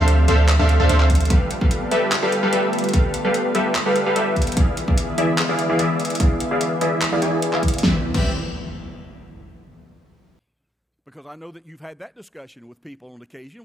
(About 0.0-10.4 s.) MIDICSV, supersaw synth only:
0, 0, Header, 1, 2, 480
1, 0, Start_track
1, 0, Key_signature, 0, "major"
1, 0, Tempo, 408163
1, 1531, Time_signature, 4, 2, 24, 8
1, 12220, End_track
2, 0, Start_track
2, 0, Title_t, "Supersaw synth"
2, 0, Program_c, 0, 81
2, 0, Note_on_c, 0, 62, 69
2, 0, Note_on_c, 0, 69, 64
2, 0, Note_on_c, 0, 72, 66
2, 0, Note_on_c, 0, 76, 68
2, 0, Note_on_c, 0, 77, 82
2, 303, Note_off_c, 0, 77, 0
2, 304, Note_off_c, 0, 62, 0
2, 304, Note_off_c, 0, 69, 0
2, 304, Note_off_c, 0, 72, 0
2, 304, Note_off_c, 0, 76, 0
2, 330, Note_on_c, 0, 69, 81
2, 330, Note_on_c, 0, 72, 86
2, 330, Note_on_c, 0, 76, 82
2, 331, Note_on_c, 0, 62, 92
2, 331, Note_on_c, 0, 77, 99
2, 586, Note_off_c, 0, 62, 0
2, 586, Note_off_c, 0, 69, 0
2, 586, Note_off_c, 0, 72, 0
2, 586, Note_off_c, 0, 76, 0
2, 586, Note_off_c, 0, 77, 0
2, 697, Note_on_c, 0, 77, 105
2, 698, Note_on_c, 0, 62, 93
2, 698, Note_on_c, 0, 69, 81
2, 698, Note_on_c, 0, 72, 85
2, 698, Note_on_c, 0, 76, 86
2, 907, Note_off_c, 0, 62, 0
2, 907, Note_off_c, 0, 69, 0
2, 907, Note_off_c, 0, 72, 0
2, 907, Note_off_c, 0, 76, 0
2, 907, Note_off_c, 0, 77, 0
2, 938, Note_on_c, 0, 62, 98
2, 938, Note_on_c, 0, 69, 85
2, 938, Note_on_c, 0, 72, 90
2, 938, Note_on_c, 0, 77, 102
2, 939, Note_on_c, 0, 76, 83
2, 1035, Note_off_c, 0, 62, 0
2, 1035, Note_off_c, 0, 69, 0
2, 1035, Note_off_c, 0, 72, 0
2, 1035, Note_off_c, 0, 76, 0
2, 1035, Note_off_c, 0, 77, 0
2, 1051, Note_on_c, 0, 76, 84
2, 1052, Note_on_c, 0, 62, 90
2, 1052, Note_on_c, 0, 69, 83
2, 1052, Note_on_c, 0, 72, 84
2, 1052, Note_on_c, 0, 77, 101
2, 1504, Note_off_c, 0, 62, 0
2, 1504, Note_off_c, 0, 69, 0
2, 1504, Note_off_c, 0, 72, 0
2, 1504, Note_off_c, 0, 76, 0
2, 1504, Note_off_c, 0, 77, 0
2, 1531, Note_on_c, 0, 55, 91
2, 1531, Note_on_c, 0, 67, 83
2, 1531, Note_on_c, 0, 69, 81
2, 1531, Note_on_c, 0, 71, 85
2, 1531, Note_on_c, 0, 77, 102
2, 1786, Note_off_c, 0, 55, 0
2, 1786, Note_off_c, 0, 67, 0
2, 1786, Note_off_c, 0, 69, 0
2, 1786, Note_off_c, 0, 71, 0
2, 1786, Note_off_c, 0, 77, 0
2, 1896, Note_on_c, 0, 55, 74
2, 1897, Note_on_c, 0, 67, 68
2, 1897, Note_on_c, 0, 69, 69
2, 1897, Note_on_c, 0, 71, 68
2, 1897, Note_on_c, 0, 77, 79
2, 2223, Note_off_c, 0, 55, 0
2, 2224, Note_off_c, 0, 67, 0
2, 2224, Note_off_c, 0, 69, 0
2, 2224, Note_off_c, 0, 71, 0
2, 2224, Note_off_c, 0, 77, 0
2, 2252, Note_on_c, 0, 55, 89
2, 2252, Note_on_c, 0, 67, 84
2, 2252, Note_on_c, 0, 69, 86
2, 2252, Note_on_c, 0, 71, 83
2, 2252, Note_on_c, 0, 76, 97
2, 2506, Note_off_c, 0, 76, 0
2, 2507, Note_off_c, 0, 55, 0
2, 2507, Note_off_c, 0, 67, 0
2, 2507, Note_off_c, 0, 69, 0
2, 2507, Note_off_c, 0, 71, 0
2, 2617, Note_on_c, 0, 71, 85
2, 2617, Note_on_c, 0, 77, 105
2, 2618, Note_on_c, 0, 55, 94
2, 2618, Note_on_c, 0, 67, 90
2, 2618, Note_on_c, 0, 69, 89
2, 2827, Note_off_c, 0, 55, 0
2, 2827, Note_off_c, 0, 67, 0
2, 2827, Note_off_c, 0, 69, 0
2, 2827, Note_off_c, 0, 71, 0
2, 2827, Note_off_c, 0, 77, 0
2, 2857, Note_on_c, 0, 55, 93
2, 2857, Note_on_c, 0, 67, 85
2, 2857, Note_on_c, 0, 69, 85
2, 2857, Note_on_c, 0, 77, 102
2, 2858, Note_on_c, 0, 71, 91
2, 2954, Note_off_c, 0, 55, 0
2, 2954, Note_off_c, 0, 67, 0
2, 2954, Note_off_c, 0, 69, 0
2, 2954, Note_off_c, 0, 71, 0
2, 2954, Note_off_c, 0, 77, 0
2, 2972, Note_on_c, 0, 69, 79
2, 2972, Note_on_c, 0, 76, 100
2, 2973, Note_on_c, 0, 55, 91
2, 2973, Note_on_c, 0, 67, 83
2, 2973, Note_on_c, 0, 71, 78
2, 3424, Note_off_c, 0, 69, 0
2, 3424, Note_off_c, 0, 76, 0
2, 3425, Note_off_c, 0, 55, 0
2, 3425, Note_off_c, 0, 67, 0
2, 3425, Note_off_c, 0, 71, 0
2, 3451, Note_on_c, 0, 55, 93
2, 3451, Note_on_c, 0, 69, 88
2, 3451, Note_on_c, 0, 71, 84
2, 3451, Note_on_c, 0, 77, 98
2, 3452, Note_on_c, 0, 67, 83
2, 3706, Note_off_c, 0, 55, 0
2, 3706, Note_off_c, 0, 69, 0
2, 3706, Note_off_c, 0, 71, 0
2, 3706, Note_off_c, 0, 77, 0
2, 3707, Note_off_c, 0, 67, 0
2, 3817, Note_on_c, 0, 77, 82
2, 3818, Note_on_c, 0, 55, 77
2, 3818, Note_on_c, 0, 67, 68
2, 3818, Note_on_c, 0, 69, 65
2, 3818, Note_on_c, 0, 71, 70
2, 4144, Note_off_c, 0, 55, 0
2, 4144, Note_off_c, 0, 67, 0
2, 4144, Note_off_c, 0, 69, 0
2, 4144, Note_off_c, 0, 71, 0
2, 4144, Note_off_c, 0, 77, 0
2, 4172, Note_on_c, 0, 55, 89
2, 4172, Note_on_c, 0, 67, 83
2, 4172, Note_on_c, 0, 69, 81
2, 4173, Note_on_c, 0, 71, 84
2, 4173, Note_on_c, 0, 76, 94
2, 4427, Note_off_c, 0, 55, 0
2, 4427, Note_off_c, 0, 67, 0
2, 4427, Note_off_c, 0, 69, 0
2, 4427, Note_off_c, 0, 71, 0
2, 4427, Note_off_c, 0, 76, 0
2, 4538, Note_on_c, 0, 55, 92
2, 4538, Note_on_c, 0, 67, 87
2, 4538, Note_on_c, 0, 69, 82
2, 4538, Note_on_c, 0, 71, 91
2, 4538, Note_on_c, 0, 77, 102
2, 4747, Note_off_c, 0, 55, 0
2, 4747, Note_off_c, 0, 67, 0
2, 4747, Note_off_c, 0, 69, 0
2, 4747, Note_off_c, 0, 77, 0
2, 4748, Note_off_c, 0, 71, 0
2, 4779, Note_on_c, 0, 55, 95
2, 4779, Note_on_c, 0, 67, 86
2, 4779, Note_on_c, 0, 69, 84
2, 4779, Note_on_c, 0, 71, 87
2, 4779, Note_on_c, 0, 77, 107
2, 4875, Note_off_c, 0, 55, 0
2, 4875, Note_off_c, 0, 67, 0
2, 4875, Note_off_c, 0, 69, 0
2, 4875, Note_off_c, 0, 71, 0
2, 4875, Note_off_c, 0, 77, 0
2, 4893, Note_on_c, 0, 55, 90
2, 4893, Note_on_c, 0, 67, 84
2, 4893, Note_on_c, 0, 69, 81
2, 4893, Note_on_c, 0, 71, 82
2, 4893, Note_on_c, 0, 76, 98
2, 5345, Note_off_c, 0, 55, 0
2, 5345, Note_off_c, 0, 67, 0
2, 5345, Note_off_c, 0, 69, 0
2, 5345, Note_off_c, 0, 71, 0
2, 5345, Note_off_c, 0, 76, 0
2, 5371, Note_on_c, 0, 68, 89
2, 5371, Note_on_c, 0, 74, 82
2, 5371, Note_on_c, 0, 77, 102
2, 5372, Note_on_c, 0, 52, 92
2, 5372, Note_on_c, 0, 64, 85
2, 5626, Note_off_c, 0, 52, 0
2, 5626, Note_off_c, 0, 68, 0
2, 5626, Note_off_c, 0, 74, 0
2, 5626, Note_off_c, 0, 77, 0
2, 5627, Note_off_c, 0, 64, 0
2, 5737, Note_on_c, 0, 52, 73
2, 5737, Note_on_c, 0, 64, 69
2, 5737, Note_on_c, 0, 68, 68
2, 5737, Note_on_c, 0, 74, 71
2, 5737, Note_on_c, 0, 77, 79
2, 6064, Note_off_c, 0, 52, 0
2, 6064, Note_off_c, 0, 64, 0
2, 6064, Note_off_c, 0, 68, 0
2, 6064, Note_off_c, 0, 74, 0
2, 6064, Note_off_c, 0, 77, 0
2, 6091, Note_on_c, 0, 52, 90
2, 6091, Note_on_c, 0, 64, 81
2, 6091, Note_on_c, 0, 68, 81
2, 6091, Note_on_c, 0, 74, 85
2, 6091, Note_on_c, 0, 76, 95
2, 6346, Note_off_c, 0, 52, 0
2, 6346, Note_off_c, 0, 64, 0
2, 6346, Note_off_c, 0, 68, 0
2, 6346, Note_off_c, 0, 74, 0
2, 6346, Note_off_c, 0, 76, 0
2, 6456, Note_on_c, 0, 52, 94
2, 6456, Note_on_c, 0, 64, 89
2, 6456, Note_on_c, 0, 68, 86
2, 6456, Note_on_c, 0, 77, 101
2, 6457, Note_on_c, 0, 74, 89
2, 6666, Note_off_c, 0, 64, 0
2, 6667, Note_off_c, 0, 52, 0
2, 6667, Note_off_c, 0, 68, 0
2, 6667, Note_off_c, 0, 74, 0
2, 6667, Note_off_c, 0, 77, 0
2, 6697, Note_on_c, 0, 52, 98
2, 6697, Note_on_c, 0, 68, 91
2, 6697, Note_on_c, 0, 74, 89
2, 6697, Note_on_c, 0, 77, 103
2, 6698, Note_on_c, 0, 64, 90
2, 6794, Note_off_c, 0, 52, 0
2, 6794, Note_off_c, 0, 64, 0
2, 6794, Note_off_c, 0, 68, 0
2, 6794, Note_off_c, 0, 74, 0
2, 6794, Note_off_c, 0, 77, 0
2, 6812, Note_on_c, 0, 52, 90
2, 6812, Note_on_c, 0, 68, 84
2, 6812, Note_on_c, 0, 74, 84
2, 6812, Note_on_c, 0, 76, 95
2, 6813, Note_on_c, 0, 64, 82
2, 7264, Note_off_c, 0, 52, 0
2, 7264, Note_off_c, 0, 68, 0
2, 7264, Note_off_c, 0, 74, 0
2, 7265, Note_off_c, 0, 64, 0
2, 7265, Note_off_c, 0, 76, 0
2, 7291, Note_on_c, 0, 74, 89
2, 7292, Note_on_c, 0, 52, 91
2, 7292, Note_on_c, 0, 64, 83
2, 7292, Note_on_c, 0, 68, 86
2, 7292, Note_on_c, 0, 77, 99
2, 7546, Note_off_c, 0, 74, 0
2, 7547, Note_off_c, 0, 52, 0
2, 7547, Note_off_c, 0, 64, 0
2, 7547, Note_off_c, 0, 68, 0
2, 7547, Note_off_c, 0, 77, 0
2, 7657, Note_on_c, 0, 68, 69
2, 7657, Note_on_c, 0, 74, 66
2, 7658, Note_on_c, 0, 52, 77
2, 7658, Note_on_c, 0, 64, 69
2, 7658, Note_on_c, 0, 77, 86
2, 7984, Note_off_c, 0, 52, 0
2, 7984, Note_off_c, 0, 64, 0
2, 7984, Note_off_c, 0, 68, 0
2, 7984, Note_off_c, 0, 74, 0
2, 7984, Note_off_c, 0, 77, 0
2, 8012, Note_on_c, 0, 52, 92
2, 8012, Note_on_c, 0, 64, 83
2, 8012, Note_on_c, 0, 68, 84
2, 8012, Note_on_c, 0, 74, 84
2, 8012, Note_on_c, 0, 76, 103
2, 8266, Note_off_c, 0, 74, 0
2, 8267, Note_off_c, 0, 52, 0
2, 8267, Note_off_c, 0, 64, 0
2, 8267, Note_off_c, 0, 68, 0
2, 8267, Note_off_c, 0, 76, 0
2, 8378, Note_on_c, 0, 52, 100
2, 8378, Note_on_c, 0, 64, 86
2, 8378, Note_on_c, 0, 68, 83
2, 8378, Note_on_c, 0, 77, 104
2, 8379, Note_on_c, 0, 74, 84
2, 8469, Note_off_c, 0, 52, 0
2, 8469, Note_off_c, 0, 64, 0
2, 8469, Note_off_c, 0, 68, 0
2, 8469, Note_off_c, 0, 74, 0
2, 8469, Note_off_c, 0, 77, 0
2, 8491, Note_on_c, 0, 52, 94
2, 8491, Note_on_c, 0, 64, 87
2, 8491, Note_on_c, 0, 68, 90
2, 8491, Note_on_c, 0, 74, 87
2, 8491, Note_on_c, 0, 80, 111
2, 8827, Note_off_c, 0, 52, 0
2, 8827, Note_off_c, 0, 64, 0
2, 8827, Note_off_c, 0, 68, 0
2, 8827, Note_off_c, 0, 74, 0
2, 8827, Note_off_c, 0, 80, 0
2, 8857, Note_on_c, 0, 64, 72
2, 8857, Note_on_c, 0, 77, 84
2, 8858, Note_on_c, 0, 52, 75
2, 8858, Note_on_c, 0, 68, 69
2, 8858, Note_on_c, 0, 74, 71
2, 9184, Note_off_c, 0, 52, 0
2, 9184, Note_off_c, 0, 64, 0
2, 9184, Note_off_c, 0, 68, 0
2, 9184, Note_off_c, 0, 74, 0
2, 9184, Note_off_c, 0, 77, 0
2, 9211, Note_on_c, 0, 60, 88
2, 9211, Note_on_c, 0, 67, 80
2, 9211, Note_on_c, 0, 71, 80
2, 9211, Note_on_c, 0, 74, 78
2, 9212, Note_on_c, 0, 76, 95
2, 9349, Note_off_c, 0, 71, 0
2, 9349, Note_off_c, 0, 74, 0
2, 9350, Note_off_c, 0, 60, 0
2, 9350, Note_off_c, 0, 67, 0
2, 9350, Note_off_c, 0, 76, 0
2, 9579, Note_on_c, 0, 60, 87
2, 9579, Note_on_c, 0, 67, 82
2, 9579, Note_on_c, 0, 71, 81
2, 9579, Note_on_c, 0, 74, 75
2, 9579, Note_on_c, 0, 76, 89
2, 9754, Note_off_c, 0, 60, 0
2, 9754, Note_off_c, 0, 71, 0
2, 9754, Note_off_c, 0, 74, 0
2, 9754, Note_off_c, 0, 76, 0
2, 9755, Note_off_c, 0, 67, 0
2, 12220, End_track
0, 0, End_of_file